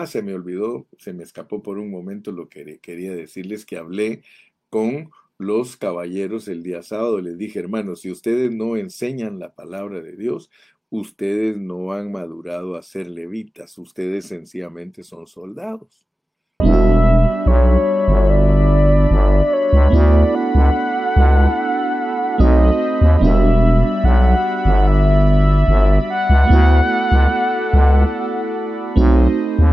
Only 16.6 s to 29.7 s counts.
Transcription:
16.61 fm bass E1, fm electric piano G3 B3 D4, analog synth pad G3 D4 E5 B5, soft synth lead E5
16.67 fm electric piano E4
16.73 fm electric piano F#4
17.46 fm bass B1, soft synth lead C#5
18.08 fm bass G1
18.30 soft synth lead D5
19.11 fm bass G1
19.53 soft synth lead C#5
19.73 fm bass C#2
19.90 fm bass D2, fm electric piano A3 B3 E4, analog synth pad A4 F#5, soft synth lead D5
19.96 fm electric piano F#4
20.35 soft synth lead F#5
20.55 fm bass C#2
21.16 fm bass C#2
22.38 fm bass B1, fm electric piano A3 C4 D#4 F#4, analog synth pad C5 D#5 B5, soft synth lead D#5
23.01 fm bass D#2
23.19 fm bass E1, fm electric piano F#3 B3 D4, analog synth pad G3 D5 E5, soft synth lead E5
23.24 fm electric piano G3 F#4
24.04 fm bass B1, soft synth lead F#5
24.65 fm bass G1
24.87 soft synth lead E5
25.28 soft synth lead E5
25.68 fm bass G1
26.10 soft synth lead F#5
26.30 fm bass C#2
26.47 fm bass D2, fm electric piano A3 B3 E4, analog synth pad A4 F#5
26.53 fm electric piano F#4
27.12 fm bass C#2
27.73 fm bass C#2
28.96 fm bass B1, fm electric piano A3 C4 D#4 F#4, analog synth pad C5 D#5
29.59 fm bass D#2

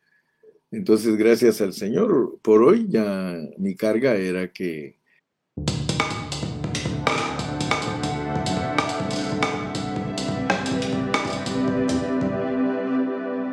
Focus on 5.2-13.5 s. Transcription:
5.57 analog synth bass D2, ambient pad D4 A4 C5 E5 F#5
5.68 kick, closed hi-hat
5.89 kick, closed hi-hat
6.00 cross-stick
6.11 analog synth bass A1, kick, closed hi-hat
6.21 analog synth bass D2
6.32 closed hi-hat
6.43 kick
6.64 kick
6.75 analog synth bass D2, closed hi-hat
6.86 kick
7.07 analog synth bass D1, kick, cross-stick
7.10 cross-stick
7.12 cross-stick
7.15 cross-stick
7.18 cross-stick, closed hi-hat
7.20 cross-stick
7.23 cross-stick
7.26 analog synth bass D2, cross-stick
7.39 kick, closed hi-hat
7.61 kick, closed hi-hat
7.71 cross-stick
7.82 analog synth bass A1, closed hi-hat
7.87 kick
7.93 analog synth bass D2
8.03 kick, closed hi-hat
8.36 analog synth bass D2, kick
8.46 analog synth bass F#2, closed hi-hat
8.57 kick
8.78 kick, cross-stick
8.89 closed hi-hat
9.00 analog synth bass C2, ambient pad C4 G4 B4 D5, kick
9.11 closed hi-hat
9.13 closed hi-hat
9.16 closed hi-hat
9.19 closed hi-hat
9.21 closed hi-hat
9.24 closed hi-hat
9.27 closed hi-hat
9.32 kick
9.43 cross-stick
9.53 analog synth bass G1, kick
9.64 analog synth bass C2
9.75 kick, closed hi-hat
9.96 kick
10.18 analog synth bass C2, closed hi-hat
10.28 kick
10.50 analog synth bass G1, kick, cross-stick
10.66 closed hi-hat
10.71 analog synth bass C2, kick
10.82 closed hi-hat
10.93 kick
11.14 cross-stick
11.25 analog synth bass G1, kick, closed hi-hat
11.27 closed hi-hat
11.30 closed hi-hat
11.33 analog synth bass C2, closed hi-hat
11.46 kick, closed hi-hat
11.68 kick
11.78 analog synth bass C2
11.89 analog synth bass E2, kick, closed hi-hat
12.21 analog synth bass C2, kick

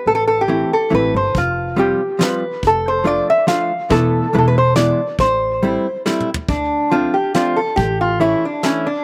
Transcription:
0.06 upright bass A1, resonator guitar played with a steel bar A4
0.15 resonator guitar played with a steel bar A4
0.27 resonator guitar played with a steel bar A4
0.41 resonator guitar played with a steel bar G4
0.48 hollow-body jazz guitar E3 A3 C4 E4
0.73 resonator guitar played with a steel bar A4
0.90 upright bass A1, hollow-body jazz guitar E3 A3 C4 E4
0.95 resonator guitar played with a steel bar B4
1.14 upright bass G1, resonator guitar played with a steel bar C5
1.35 upright bass F1, resonator guitar played with a steel bar F4, kick, closed hi-hat
1.76 hollow-body jazz guitar F3 G3 C4 F4, resonator guitar played with a steel bar G4, closed hi-hat
2.19 hollow-body jazz guitar F3 G3 C4 F4, snare, closed hi-hat
2.23 resonator guitar played with a steel bar B4
2.63 upright bass F1, kick, closed hi-hat
2.67 resonator guitar played with a steel bar A4
2.88 resonator guitar played with a steel bar C5
3.04 hollow-body jazz guitar F3 A3 D4 F4, resonator guitar played with a steel bar D5, closed hi-hat
3.30 resonator guitar played with a steel bar E5
3.47 hollow-body jazz guitar F3 A3 D4 F4, resonator guitar played with a steel bar F5, snare, closed hi-hat
3.90 upright bass E1, hollow-body jazz guitar E3 A3 B3 E4, resonator guitar played with a steel bar A4, kick, closed hi-hat
4.33 upright bass E1, hollow-body jazz guitar E3 G#3 B3 E4, resonator guitar played with a steel bar B4, closed hi-hat
4.38 resonator guitar played with a steel bar A4
4.48 resonator guitar played with a steel bar B4
4.58 resonator guitar played with a steel bar C5
4.76 hollow-body jazz guitar E3 G#3 B3 E4, resonator guitar played with a steel bar D5, snare, closed hi-hat
5.19 upright bass A1, resonator guitar played with a steel bar C5, kick, closed hi-hat
5.62 hollow-body jazz guitar G3 A3 C4 E4, closed hi-hat
6.06 hollow-body jazz guitar G3 A3 C4 E4, snare
6.20 mid tom
6.34 floor tom
6.49 upright bass D2, resonator guitar played with a steel bar D4, kick, closed hi-hat
6.91 hollow-body jazz guitar F3 A3 C4 D4, resonator guitar played with a steel bar F4, closed hi-hat
7.14 resonator guitar played with a steel bar G4
7.35 hollow-body jazz guitar F3 A3 C4 D4, resonator guitar played with a steel bar F4, snare, closed hi-hat
7.56 resonator guitar played with a steel bar A4
7.76 upright bass A1, resonator guitar played with a steel bar G4, kick, closed hi-hat
8.01 resonator guitar played with a steel bar F4
8.20 hollow-body jazz guitar E3 A3 C#4 E4, resonator guitar played with a steel bar E4, closed hi-hat
8.45 resonator guitar played with a steel bar D4
8.63 hollow-body jazz guitar E3 A3 C#4 E4, resonator guitar played with a steel bar C#4, snare, closed hi-hat
8.87 resonator guitar played with a steel bar D4

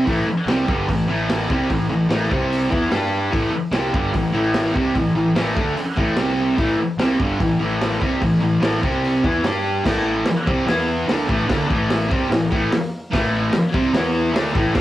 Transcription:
0.06 picked electric bass A1, distorted electric guitar A2 E3 A3, kick, open hi-hat
0.25 muted picked electric bass stroke, muted distorted electric guitar stroke
0.46 picked electric bass C2, distorted electric guitar C3 G3 C4, snare, open hi-hat
0.67 picked electric bass G1, distorted electric guitar G2 D3 G3, kick
0.88 picked electric bass A1, distorted electric guitar A2 E3, kick, open hi-hat
1.07 picked electric bass A1, distorted electric guitar A2 E3 A3
1.30 snare, open hi-hat
1.50 picked electric bass C2, distorted electric guitar C3 G3 C4, kick
1.70 picked electric bass A1, distorted electric guitar A2 E3, kick, open hi-hat
1.89 picked electric bass A1, distorted electric guitar A2 E3
2.09 picked electric bass A1, distorted electric guitar A2 E3 A3, snare, open hi-hat
2.30 picked electric bass C2, distorted electric guitar C3 G3 C4, kick
2.52 open hi-hat
2.69 picked electric bass E2, distorted electric guitar E3 B3 E4, kick
2.90 picked electric bass G2, distorted electric guitar G3 D4 G4, snare, open hi-hat
3.31 picked electric bass A1, distorted electric guitar A2 E3 A3, kick, open hi-hat
3.51 muted distorted electric guitar stroke, muted picked electric bass stroke
3.71 picked electric bass C2, distorted electric guitar C3 G3 C4, snare, open hi-hat
3.93 picked electric bass G1, distorted electric guitar G2 D3 G3, kick
4.14 picked electric bass A1, distorted electric guitar A2 E3, kick, open hi-hat
4.33 picked electric bass A1, distorted electric guitar A2 E3 A3
4.54 snare, open hi-hat
4.74 picked electric bass C2, distorted electric guitar C3 G3 C4, kick
4.95 picked electric bass A1, distorted electric guitar A2 E3, kick, open hi-hat
5.14 picked electric bass A1, distorted electric guitar A2 E3
5.34 picked electric bass A1, distorted electric guitar A2 E3 A3, snare, open hi-hat
5.56 picked electric bass D2, distorted electric guitar D3 A3 D4, kick
5.74 muted picked electric bass stroke, muted distorted electric guitar stroke, open hi-hat
5.96 picked electric bass A1, distorted electric guitar A2 E3 A3, kick
6.15 picked electric bass C2, distorted electric guitar C3 G3 C4, snare, open hi-hat
6.57 picked electric bass A1, distorted electric guitar A2 E3 A3, kick, open hi-hat
6.77 muted distorted electric guitar stroke, muted picked electric bass stroke
6.97 picked electric bass C2, distorted electric guitar C3 G3 C4, snare, open hi-hat
7.19 picked electric bass G1, distorted electric guitar G2 D3 G3, kick
7.40 picked electric bass A1, distorted electric guitar A2 E3, kick, open hi-hat
7.59 picked electric bass A1, distorted electric guitar A2 E3 A3
7.81 snare, open hi-hat
8.01 picked electric bass C2, distorted electric guitar C3 G3 C4, kick
8.22 picked electric bass A1, distorted electric guitar A2 E3, kick, open hi-hat
8.39 picked electric bass A1, distorted electric guitar A2 E3
8.60 picked electric bass A1, distorted electric guitar A2 E3 A3, snare, open hi-hat
8.81 picked electric bass C2, distorted electric guitar C3 G3 C4, kick
9.04 open hi-hat
9.23 picked electric bass E2, distorted electric guitar E3 B3 E4, kick
9.42 picked electric bass G2, distorted electric guitar G3 D4 G4, snare, open hi-hat
9.84 picked electric bass A1, distorted electric guitar A2 E3 A3, kick, snare, crash
10.25 muted distorted electric guitar stroke, muted picked electric bass stroke, snare, open hi-hat
10.46 picked electric bass C2, distorted electric guitar C3 G3 C4, kick
10.65 picked electric bass E2, distorted electric guitar E3 B3 E4, snare, open hi-hat
11.06 picked electric bass D2, distorted electric guitar D3 A3 D4, snare, open hi-hat
11.27 picked electric bass A1, distorted electric guitar A2 E3 A3, kick
11.46 distorted electric guitar D3 A3 D4, snare, open hi-hat
11.50 picked electric bass D2, kick
11.67 picked electric bass A1, distorted electric guitar A2 E3 A3, kick
11.90 snare, open hi-hat
12.10 picked electric bass C2, distorted electric guitar C3 G3 C4, kick
12.29 picked electric bass A1, distorted electric guitar A2 E3, snare, open hi-hat
12.50 picked electric bass A1, distorted electric guitar A2 E3 A3, kick
12.72 muted picked electric bass stroke, muted distorted electric guitar stroke, snare, open hi-hat
13.11 picked electric bass A1, distorted electric guitar A2 E3 A3, kick, snare, open hi-hat
13.51 muted picked electric bass stroke, muted distorted electric guitar stroke, snare, open hi-hat
13.72 picked electric bass C2, distorted electric guitar C3 G3 C4, kick
13.92 picked electric bass E2, distorted electric guitar E3 B3 E4, snare, open hi-hat
14.32 picked electric bass D2, distorted electric guitar D3 A3 D4, snare, open hi-hat
14.53 picked electric bass A1, distorted electric guitar A2 E3 A3, kick
14.74 picked electric bass D2, distorted electric guitar D3 A3 D4, kick, snare, open hi-hat

